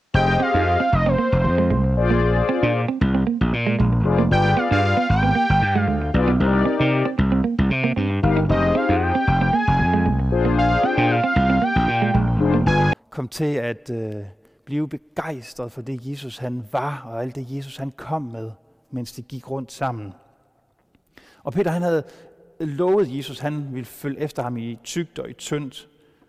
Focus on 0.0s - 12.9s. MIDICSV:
0, 0, Header, 1, 6, 480
1, 0, Start_track
1, 0, Tempo, 521739
1, 129, Time_signature, 4, 2, 24, 8
1, 11899, End_track
2, 0, Start_track
2, 0, Title_t, "Analog synth lead"
2, 0, Program_c, 0, 81
2, 139, Note_on_c, 0, 79, 127
2, 385, Note_on_c, 0, 77, 106
2, 398, Note_off_c, 0, 79, 0
2, 868, Note_on_c, 0, 75, 107
2, 882, Note_off_c, 0, 77, 0
2, 997, Note_on_c, 0, 72, 88
2, 1011, Note_off_c, 0, 75, 0
2, 1820, Note_off_c, 0, 72, 0
2, 3977, Note_on_c, 0, 79, 127
2, 4216, Note_on_c, 0, 77, 100
2, 4229, Note_off_c, 0, 79, 0
2, 4337, Note_off_c, 0, 77, 0
2, 4343, Note_on_c, 0, 77, 102
2, 4668, Note_off_c, 0, 77, 0
2, 4696, Note_on_c, 0, 79, 119
2, 5340, Note_off_c, 0, 79, 0
2, 5340, Note_on_c, 0, 77, 119
2, 5616, Note_off_c, 0, 77, 0
2, 7823, Note_on_c, 0, 75, 92
2, 8062, Note_on_c, 0, 77, 79
2, 8076, Note_off_c, 0, 75, 0
2, 8238, Note_on_c, 0, 78, 65
2, 8252, Note_off_c, 0, 77, 0
2, 8299, Note_on_c, 0, 79, 97
2, 8313, Note_off_c, 0, 78, 0
2, 8778, Note_on_c, 0, 80, 106
2, 8792, Note_off_c, 0, 79, 0
2, 9254, Note_off_c, 0, 80, 0
2, 9736, Note_on_c, 0, 77, 117
2, 9982, Note_on_c, 0, 79, 97
2, 9995, Note_off_c, 0, 77, 0
2, 10223, Note_on_c, 0, 77, 108
2, 10237, Note_off_c, 0, 79, 0
2, 10703, Note_on_c, 0, 79, 110
2, 10717, Note_off_c, 0, 77, 0
2, 11176, Note_off_c, 0, 79, 0
2, 11655, Note_on_c, 0, 80, 116
2, 11899, Note_off_c, 0, 80, 0
2, 11899, End_track
3, 0, Start_track
3, 0, Title_t, "Analog polysynth"
3, 0, Program_c, 1, 90
3, 123, Note_on_c, 1, 67, 74
3, 126, Note_on_c, 1, 68, 64
3, 129, Note_on_c, 1, 72, 68
3, 132, Note_on_c, 1, 75, 90
3, 732, Note_off_c, 1, 67, 0
3, 733, Note_off_c, 1, 68, 0
3, 734, Note_off_c, 1, 72, 0
3, 736, Note_off_c, 1, 75, 0
3, 1803, Note_on_c, 1, 65, 94
3, 1807, Note_on_c, 1, 68, 83
3, 1809, Note_on_c, 1, 72, 88
3, 1811, Note_on_c, 1, 74, 107
3, 2577, Note_off_c, 1, 65, 0
3, 2579, Note_off_c, 1, 68, 0
3, 2580, Note_off_c, 1, 72, 0
3, 2581, Note_off_c, 1, 74, 0
3, 3722, Note_on_c, 1, 65, 91
3, 3723, Note_on_c, 1, 68, 85
3, 3728, Note_on_c, 1, 72, 81
3, 3729, Note_on_c, 1, 74, 91
3, 3880, Note_off_c, 1, 65, 0
3, 3881, Note_off_c, 1, 68, 0
3, 3884, Note_off_c, 1, 72, 0
3, 3884, Note_off_c, 1, 74, 0
3, 3961, Note_on_c, 1, 65, 73
3, 3964, Note_on_c, 1, 68, 68
3, 3965, Note_on_c, 1, 71, 67
3, 3968, Note_on_c, 1, 74, 83
3, 4570, Note_off_c, 1, 65, 0
3, 4572, Note_off_c, 1, 68, 0
3, 4572, Note_off_c, 1, 71, 0
3, 4574, Note_off_c, 1, 74, 0
3, 5642, Note_on_c, 1, 65, 88
3, 5645, Note_on_c, 1, 68, 78
3, 5649, Note_on_c, 1, 71, 83
3, 5649, Note_on_c, 1, 74, 101
3, 5801, Note_off_c, 1, 65, 0
3, 5802, Note_off_c, 1, 68, 0
3, 5804, Note_off_c, 1, 71, 0
3, 5804, Note_off_c, 1, 74, 0
3, 5882, Note_on_c, 1, 63, 90
3, 5884, Note_on_c, 1, 67, 78
3, 5888, Note_on_c, 1, 70, 78
3, 5890, Note_on_c, 1, 72, 78
3, 5947, Note_on_c, 1, 74, 100
3, 5950, Note_off_c, 1, 72, 0
3, 6491, Note_off_c, 1, 63, 0
3, 6492, Note_off_c, 1, 67, 0
3, 6494, Note_off_c, 1, 70, 0
3, 6524, Note_off_c, 1, 74, 0
3, 7563, Note_on_c, 1, 63, 94
3, 7566, Note_on_c, 1, 67, 88
3, 7568, Note_on_c, 1, 70, 86
3, 7570, Note_on_c, 1, 77, 99
3, 7721, Note_off_c, 1, 63, 0
3, 7722, Note_off_c, 1, 67, 0
3, 7723, Note_off_c, 1, 70, 0
3, 7725, Note_off_c, 1, 77, 0
3, 7804, Note_on_c, 1, 63, 67
3, 7806, Note_on_c, 1, 67, 73
3, 7808, Note_on_c, 1, 68, 68
3, 7812, Note_on_c, 1, 72, 80
3, 8412, Note_off_c, 1, 63, 0
3, 8413, Note_off_c, 1, 67, 0
3, 8414, Note_off_c, 1, 68, 0
3, 8416, Note_off_c, 1, 72, 0
3, 9485, Note_on_c, 1, 62, 87
3, 9489, Note_on_c, 1, 65, 91
3, 9491, Note_on_c, 1, 68, 96
3, 9493, Note_on_c, 1, 72, 104
3, 10258, Note_off_c, 1, 62, 0
3, 10260, Note_off_c, 1, 65, 0
3, 10261, Note_off_c, 1, 68, 0
3, 10262, Note_off_c, 1, 72, 0
3, 11404, Note_on_c, 1, 62, 93
3, 11406, Note_on_c, 1, 65, 76
3, 11409, Note_on_c, 1, 68, 85
3, 11411, Note_on_c, 1, 72, 101
3, 11561, Note_off_c, 1, 62, 0
3, 11563, Note_off_c, 1, 65, 0
3, 11564, Note_off_c, 1, 68, 0
3, 11565, Note_off_c, 1, 72, 0
3, 11646, Note_on_c, 1, 62, 78
3, 11648, Note_on_c, 1, 65, 72
3, 11650, Note_on_c, 1, 68, 67
3, 11653, Note_on_c, 1, 71, 79
3, 11899, Note_off_c, 1, 62, 0
3, 11899, Note_off_c, 1, 65, 0
3, 11899, Note_off_c, 1, 68, 0
3, 11899, Note_off_c, 1, 71, 0
3, 11899, End_track
4, 0, Start_track
4, 0, Title_t, "Clean electric guitar"
4, 0, Program_c, 2, 27
4, 368, Note_on_c, 2, 60, 86
4, 458, Note_off_c, 2, 60, 0
4, 497, Note_on_c, 2, 63, 74
4, 576, Note_off_c, 2, 63, 0
4, 736, Note_on_c, 2, 60, 83
4, 816, Note_off_c, 2, 60, 0
4, 977, Note_on_c, 2, 60, 86
4, 1057, Note_off_c, 2, 60, 0
4, 1089, Note_on_c, 2, 58, 90
4, 1179, Note_off_c, 2, 58, 0
4, 1456, Note_on_c, 2, 56, 85
4, 1536, Note_off_c, 2, 56, 0
4, 1568, Note_on_c, 2, 56, 80
4, 1658, Note_off_c, 2, 56, 0
4, 1934, Note_on_c, 2, 58, 80
4, 2015, Note_off_c, 2, 58, 0
4, 2288, Note_on_c, 2, 60, 87
4, 2378, Note_off_c, 2, 60, 0
4, 2416, Note_on_c, 2, 62, 77
4, 2496, Note_off_c, 2, 62, 0
4, 2653, Note_on_c, 2, 60, 85
4, 2734, Note_off_c, 2, 60, 0
4, 2895, Note_on_c, 2, 60, 75
4, 2975, Note_off_c, 2, 60, 0
4, 3007, Note_on_c, 2, 58, 91
4, 3098, Note_off_c, 2, 58, 0
4, 3373, Note_on_c, 2, 56, 83
4, 3454, Note_off_c, 2, 56, 0
4, 3485, Note_on_c, 2, 56, 69
4, 3576, Note_off_c, 2, 56, 0
4, 3851, Note_on_c, 2, 58, 85
4, 3933, Note_off_c, 2, 58, 0
4, 4203, Note_on_c, 2, 59, 81
4, 4295, Note_off_c, 2, 59, 0
4, 4331, Note_on_c, 2, 62, 81
4, 4413, Note_off_c, 2, 62, 0
4, 4572, Note_on_c, 2, 59, 82
4, 4653, Note_off_c, 2, 59, 0
4, 4810, Note_on_c, 2, 59, 75
4, 4892, Note_off_c, 2, 59, 0
4, 4924, Note_on_c, 2, 58, 89
4, 5015, Note_off_c, 2, 58, 0
4, 5294, Note_on_c, 2, 56, 80
4, 5375, Note_off_c, 2, 56, 0
4, 5408, Note_on_c, 2, 56, 69
4, 5498, Note_off_c, 2, 56, 0
4, 5776, Note_on_c, 2, 59, 72
4, 5856, Note_off_c, 2, 59, 0
4, 6123, Note_on_c, 2, 60, 82
4, 6215, Note_off_c, 2, 60, 0
4, 6252, Note_on_c, 2, 63, 71
4, 6333, Note_off_c, 2, 63, 0
4, 6490, Note_on_c, 2, 60, 79
4, 6572, Note_off_c, 2, 60, 0
4, 6734, Note_on_c, 2, 60, 75
4, 6814, Note_off_c, 2, 60, 0
4, 6845, Note_on_c, 2, 58, 89
4, 6937, Note_off_c, 2, 58, 0
4, 7210, Note_on_c, 2, 58, 92
4, 7292, Note_off_c, 2, 58, 0
4, 7326, Note_on_c, 2, 60, 78
4, 7417, Note_off_c, 2, 60, 0
4, 7697, Note_on_c, 2, 63, 81
4, 7776, Note_off_c, 2, 63, 0
4, 8050, Note_on_c, 2, 60, 89
4, 8140, Note_off_c, 2, 60, 0
4, 8178, Note_on_c, 2, 63, 85
4, 8257, Note_off_c, 2, 63, 0
4, 8418, Note_on_c, 2, 60, 89
4, 8497, Note_off_c, 2, 60, 0
4, 8660, Note_on_c, 2, 60, 81
4, 8738, Note_off_c, 2, 60, 0
4, 8769, Note_on_c, 2, 58, 87
4, 8859, Note_off_c, 2, 58, 0
4, 9140, Note_on_c, 2, 56, 82
4, 9219, Note_off_c, 2, 56, 0
4, 9253, Note_on_c, 2, 56, 75
4, 9341, Note_off_c, 2, 56, 0
4, 9615, Note_on_c, 2, 58, 79
4, 9695, Note_off_c, 2, 58, 0
4, 9967, Note_on_c, 2, 60, 88
4, 10058, Note_off_c, 2, 60, 0
4, 10093, Note_on_c, 2, 62, 73
4, 10174, Note_off_c, 2, 62, 0
4, 10336, Note_on_c, 2, 60, 86
4, 10416, Note_off_c, 2, 60, 0
4, 10577, Note_on_c, 2, 60, 77
4, 10657, Note_off_c, 2, 60, 0
4, 10689, Note_on_c, 2, 58, 94
4, 10779, Note_off_c, 2, 58, 0
4, 11058, Note_on_c, 2, 56, 85
4, 11137, Note_off_c, 2, 56, 0
4, 11169, Note_on_c, 2, 56, 74
4, 11259, Note_off_c, 2, 56, 0
4, 11535, Note_on_c, 2, 58, 83
4, 11615, Note_off_c, 2, 58, 0
4, 11899, End_track
5, 0, Start_track
5, 0, Title_t, "Slap bass"
5, 0, Program_c, 3, 36
5, 130, Note_on_c, 3, 29, 108
5, 330, Note_off_c, 3, 29, 0
5, 499, Note_on_c, 3, 41, 82
5, 699, Note_off_c, 3, 41, 0
5, 853, Note_on_c, 3, 29, 83
5, 1052, Note_off_c, 3, 29, 0
5, 1217, Note_on_c, 3, 29, 93
5, 1330, Note_on_c, 3, 41, 99
5, 1343, Note_off_c, 3, 29, 0
5, 1569, Note_on_c, 3, 36, 88
5, 1583, Note_off_c, 3, 41, 0
5, 1810, Note_off_c, 3, 36, 0
5, 1810, Note_on_c, 3, 34, 82
5, 2211, Note_off_c, 3, 34, 0
5, 2417, Note_on_c, 3, 46, 87
5, 2617, Note_off_c, 3, 46, 0
5, 2770, Note_on_c, 3, 36, 97
5, 2971, Note_off_c, 3, 36, 0
5, 3136, Note_on_c, 3, 34, 95
5, 3231, Note_off_c, 3, 34, 0
5, 3249, Note_on_c, 3, 46, 100
5, 3450, Note_off_c, 3, 46, 0
5, 3491, Note_on_c, 3, 34, 88
5, 3728, Note_off_c, 3, 34, 0
5, 3728, Note_on_c, 3, 29, 80
5, 3930, Note_off_c, 3, 29, 0
5, 3967, Note_on_c, 3, 31, 105
5, 4169, Note_off_c, 3, 31, 0
5, 4335, Note_on_c, 3, 43, 86
5, 4537, Note_off_c, 3, 43, 0
5, 4687, Note_on_c, 3, 32, 89
5, 4889, Note_off_c, 3, 32, 0
5, 5056, Note_on_c, 3, 31, 93
5, 5150, Note_off_c, 3, 31, 0
5, 5168, Note_on_c, 3, 43, 95
5, 5407, Note_off_c, 3, 43, 0
5, 5407, Note_on_c, 3, 38, 91
5, 5609, Note_off_c, 3, 38, 0
5, 5650, Note_on_c, 3, 35, 90
5, 5851, Note_off_c, 3, 35, 0
5, 5890, Note_on_c, 3, 36, 98
5, 6091, Note_off_c, 3, 36, 0
5, 6259, Note_on_c, 3, 48, 83
5, 6459, Note_off_c, 3, 48, 0
5, 6611, Note_on_c, 3, 36, 92
5, 6811, Note_off_c, 3, 36, 0
5, 6978, Note_on_c, 3, 36, 91
5, 7072, Note_off_c, 3, 36, 0
5, 7090, Note_on_c, 3, 48, 104
5, 7291, Note_off_c, 3, 48, 0
5, 7331, Note_on_c, 3, 43, 76
5, 7531, Note_off_c, 3, 43, 0
5, 7571, Note_on_c, 3, 31, 82
5, 7772, Note_off_c, 3, 31, 0
5, 7813, Note_on_c, 3, 29, 112
5, 8012, Note_off_c, 3, 29, 0
5, 8179, Note_on_c, 3, 41, 87
5, 8379, Note_off_c, 3, 41, 0
5, 8531, Note_on_c, 3, 29, 91
5, 8731, Note_off_c, 3, 29, 0
5, 8899, Note_on_c, 3, 29, 93
5, 9012, Note_on_c, 3, 41, 97
5, 9026, Note_off_c, 3, 29, 0
5, 9252, Note_on_c, 3, 36, 78
5, 9265, Note_off_c, 3, 41, 0
5, 9492, Note_off_c, 3, 36, 0
5, 9492, Note_on_c, 3, 34, 81
5, 9893, Note_off_c, 3, 34, 0
5, 10096, Note_on_c, 3, 46, 89
5, 10297, Note_off_c, 3, 46, 0
5, 10450, Note_on_c, 3, 36, 100
5, 10651, Note_off_c, 3, 36, 0
5, 10817, Note_on_c, 3, 34, 95
5, 10911, Note_off_c, 3, 34, 0
5, 10931, Note_on_c, 3, 46, 83
5, 11132, Note_off_c, 3, 46, 0
5, 11171, Note_on_c, 3, 34, 80
5, 11408, Note_off_c, 3, 34, 0
5, 11408, Note_on_c, 3, 29, 79
5, 11610, Note_off_c, 3, 29, 0
5, 11650, Note_on_c, 3, 31, 112
5, 11850, Note_off_c, 3, 31, 0
5, 11899, End_track
6, 0, Start_track
6, 0, Title_t, "Muted clean electric guitar strokes"
6, 255, Note_on_c, 9, 29, 42
6, 347, Note_off_c, 9, 29, 0
6, 850, Note_on_c, 9, 29, 42
6, 942, Note_off_c, 9, 29, 0
6, 1328, Note_on_c, 9, 29, 51
6, 1420, Note_off_c, 9, 29, 0
6, 1694, Note_on_c, 9, 29, 46
6, 1786, Note_off_c, 9, 29, 0
6, 2175, Note_on_c, 9, 29, 39
6, 2267, Note_off_c, 9, 29, 0
6, 2771, Note_on_c, 9, 29, 44
6, 2863, Note_off_c, 9, 29, 0
6, 3248, Note_on_c, 9, 29, 49
6, 3340, Note_off_c, 9, 29, 0
6, 3613, Note_on_c, 9, 29, 50
6, 3705, Note_off_c, 9, 29, 0
6, 4091, Note_on_c, 9, 29, 43
6, 4183, Note_off_c, 9, 29, 0
6, 4685, Note_on_c, 9, 29, 44
6, 4777, Note_off_c, 9, 29, 0
6, 5166, Note_on_c, 9, 29, 47
6, 5258, Note_off_c, 9, 29, 0
6, 5535, Note_on_c, 9, 29, 50
6, 5627, Note_off_c, 9, 29, 0
6, 6011, Note_on_c, 9, 29, 42
6, 6103, Note_off_c, 9, 29, 0
6, 6604, Note_on_c, 9, 29, 42
6, 6696, Note_off_c, 9, 29, 0
6, 7086, Note_on_c, 9, 29, 46
6, 7178, Note_off_c, 9, 29, 0
6, 7453, Note_on_c, 9, 29, 44
6, 7545, Note_off_c, 9, 29, 0
6, 7939, Note_on_c, 9, 29, 43
6, 8031, Note_off_c, 9, 29, 0
6, 8533, Note_on_c, 9, 29, 39
6, 8625, Note_off_c, 9, 29, 0
6, 9011, Note_on_c, 9, 29, 47
6, 9103, Note_off_c, 9, 29, 0
6, 9379, Note_on_c, 9, 29, 46
6, 9471, Note_off_c, 9, 29, 0
6, 9857, Note_on_c, 9, 29, 42
6, 9949, Note_off_c, 9, 29, 0
6, 10449, Note_on_c, 9, 29, 43
6, 10541, Note_off_c, 9, 29, 0
6, 10932, Note_on_c, 9, 29, 50
6, 11024, Note_off_c, 9, 29, 0
6, 11295, Note_on_c, 9, 29, 45
6, 11387, Note_off_c, 9, 29, 0
6, 11774, Note_on_c, 9, 29, 39
6, 11866, Note_off_c, 9, 29, 0
6, 11899, End_track
0, 0, End_of_file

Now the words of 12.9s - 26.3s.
kom til at øh, blive begejstret for det Jesus han var, og alt det Jesus han kom med, mens de gik rundt sammen. Og Peter han havde lovet Jesus, han ville følge efter ham i tygt og i tyndt,